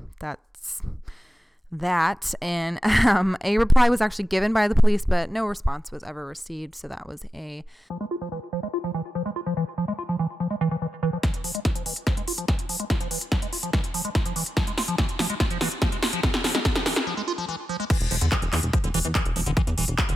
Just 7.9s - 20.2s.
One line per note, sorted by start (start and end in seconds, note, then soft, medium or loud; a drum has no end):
7.90 7.98 F3 medium
8.00 8.06 G#3 medium
8.11 8.16 F4 medium
8.21 8.29 F3 medium
8.32 8.39 E3 medium
8.53 8.60 F3 medium
8.63 8.68 G#3 medium
8.73 8.78 F4 medium
8.84 8.91 F3 medium
8.94 9.02 E3 medium
9.15 9.23 F3 medium
9.25 9.31 G#3 medium
9.36 9.41 F4 medium
9.46 9.54 F3 medium
9.57 9.64 E3 medium
9.78 9.85 F3 medium
9.88 9.93 G#3 medium
9.98 10.03 F4 medium
10.09 10.16 F3 medium
10.19 10.27 E3 medium
10.40 10.48 F3 medium
10.50 10.55 G#3 medium
10.61 10.68 E3 loud
10.71 10.76 E3 medium
10.82 10.87 E3 medium
11.03 11.10 E3 loud
11.13 11.18 F3 medium
11.23 11.31 E3 medium
11.23 kick loud
11.23 snare soft
11.23 closed hi-hat medium
11.34 closed hi-hat medium
11.44 11.52 F3 medium
11.44 open hi-hat loud
11.55 11.60 G#3 medium
11.55 closed hi-hat medium
11.65 11.70 F4 medium
11.65 kick loud
11.65 snare soft
11.65 closed hi-hat medium
11.75 11.83 F3 medium
11.75 closed hi-hat medium
11.86 11.93 E3 medium
11.86 open hi-hat medium
11.96 closed hi-hat medium
12.07 12.14 F3 medium
12.07 kick loud
12.07 snare medium
12.07 closed hi-hat medium
12.17 12.22 G#3 medium
12.17 closed hi-hat medium
12.28 12.33 F4 medium
12.28 open hi-hat loud
12.38 12.46 F3 medium
12.38 closed hi-hat medium
12.48 12.56 E3 medium
12.48 kick loud
12.48 snare medium
12.48 closed hi-hat medium
12.59 closed hi-hat medium
12.69 12.77 F3 medium
12.69 open hi-hat medium
12.80 12.85 G#3 medium
12.80 closed hi-hat medium
12.90 12.95 F4 medium
12.90 kick loud
12.90 snare medium
12.90 closed hi-hat medium
13.00 13.08 F3 medium
13.00 closed hi-hat medium
13.11 13.18 E3 medium
13.11 open hi-hat loud
13.21 closed hi-hat medium
13.32 13.39 F3 medium
13.32 kick loud
13.32 snare medium
13.32 closed hi-hat medium
13.42 13.47 G#3 medium
13.42 closed hi-hat medium
13.53 13.58 F4 medium
13.53 open hi-hat loud
13.63 13.70 F3 medium
13.63 closed hi-hat medium
13.73 13.81 E3 medium
13.73 kick loud
13.73 snare medium
13.73 closed hi-hat medium
13.84 closed hi-hat medium
13.94 14.02 F3 medium
13.94 open hi-hat loud
14.05 14.10 G#3 medium
14.05 closed hi-hat medium
14.15 14.20 F4 medium
14.15 kick loud
14.15 snare medium
14.15 closed hi-hat medium
14.25 14.33 F3 medium
14.25 closed hi-hat medium
14.36 14.43 E3 medium
14.36 open hi-hat loud
14.46 closed hi-hat medium
14.57 14.64 F3 medium
14.57 kick loud
14.57 snare medium
14.57 closed hi-hat medium
14.67 14.72 G#3 medium
14.67 closed hi-hat medium
14.78 14.83 F4 medium
14.78 snare medium
14.78 open hi-hat loud
14.88 14.96 F3 medium
14.88 closed hi-hat medium
14.98 15.06 E3 medium
14.98 kick loud
14.98 snare medium
14.98 closed hi-hat medium
15.09 closed hi-hat medium
15.19 15.27 F3 medium
15.19 snare medium
15.19 open hi-hat loud
15.30 15.35 G#3 medium
15.30 closed hi-hat medium
15.40 15.45 F4 medium
15.40 kick loud
15.40 snare medium
15.40 closed hi-hat medium
15.50 15.58 F3 medium
15.50 closed hi-hat medium
15.61 15.68 E3 medium
15.61 snare medium
15.61 open hi-hat loud
15.71 closed hi-hat medium
15.82 15.89 F3 medium
15.82 kick loud
15.82 snare medium
15.82 closed hi-hat medium
15.92 15.97 G#3 medium
15.92 closed hi-hat medium
16.03 16.08 F4 medium
16.03 snare medium
16.03 open hi-hat loud
16.13 16.21 F3 medium
16.13 closed hi-hat medium
16.23 kick loud
16.23 snare medium
16.23 closed hi-hat medium
16.34 snare medium
16.34 closed hi-hat medium
16.44 16.52 F3 medium
16.44 snare medium
16.44 open hi-hat loud
16.55 16.60 G#3 medium
16.55 snare medium
16.55 closed hi-hat medium
16.65 16.70 F4 medium
16.65 kick loud
16.65 snare loud
16.65 closed hi-hat medium
16.75 16.83 F3 medium
16.75 snare medium
16.75 closed hi-hat medium
16.86 16.93 E3 medium
16.86 snare loud
16.86 open hi-hat loud
16.96 snare medium
16.96 closed hi-hat medium
17.07 17.14 F3 medium
17.17 17.22 G#3 medium
17.28 17.33 F4 medium
17.38 17.46 F3 medium
17.48 17.56 E3 medium
17.69 17.77 F3 medium
17.80 17.85 G#3 medium
17.90 17.98 E3 medium
17.90 kick loud
17.90 closed hi-hat medium
17.90 crash loud
18.00 18.08 E1 medium
18.00 closed hi-hat medium
18.11 18.18 E1 loud
18.11 18.16 F3 medium
18.11 open hi-hat loud
18.21 18.28 E2 loud
18.21 18.26 D3 medium
18.21 closed hi-hat medium
18.32 18.37 E3 loud
18.32 kick loud
18.32 clap loud
18.32 closed hi-hat medium
18.42 18.49 E1 medium
18.42 18.45 E3 medium
18.42 closed hi-hat medium
18.53 18.60 E2 loud
18.53 18.60 E3 medium
18.53 clap medium
18.53 open hi-hat medium
18.63 18.70 E1 medium
18.63 closed hi-hat medium
18.73 18.78 F3 medium
18.73 kick loud
18.73 closed hi-hat medium
18.84 18.91 E1 medium
18.84 18.89 D3 medium
18.84 closed hi-hat medium
18.94 19.01 E1 loud
18.94 18.99 E3 loud
18.94 open hi-hat loud
19.05 19.12 E2 loud
19.05 19.08 E3 medium
19.05 closed hi-hat medium
19.15 19.23 E3 medium
19.15 kick loud
19.15 clap loud
19.15 closed hi-hat medium
19.25 19.33 E1 medium
19.25 closed hi-hat medium
19.36 19.43 E1 medium
19.36 19.41 F3 medium
19.36 open hi-hat medium
19.46 19.53 E1 medium
19.46 19.51 D3 medium
19.46 closed hi-hat medium
19.57 19.62 E3 loud
19.57 kick loud
19.57 closed hi-hat medium
19.67 19.74 E2 medium
19.67 19.70 E3 medium
19.67 closed hi-hat medium
19.78 19.85 E1 loud
19.78 19.85 E3 medium
19.78 open hi-hat loud
19.88 19.95 E1 medium
19.88 closed hi-hat medium
19.98 20.03 F3 medium
19.98 kick loud
19.98 clap loud
19.98 closed hi-hat medium
20.09 20.15 E1 medium
20.09 20.14 D3 medium
20.09 closed hi-hat medium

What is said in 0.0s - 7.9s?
that's that. And um, a reply was actually given by the police, but no response was ever received. So that was a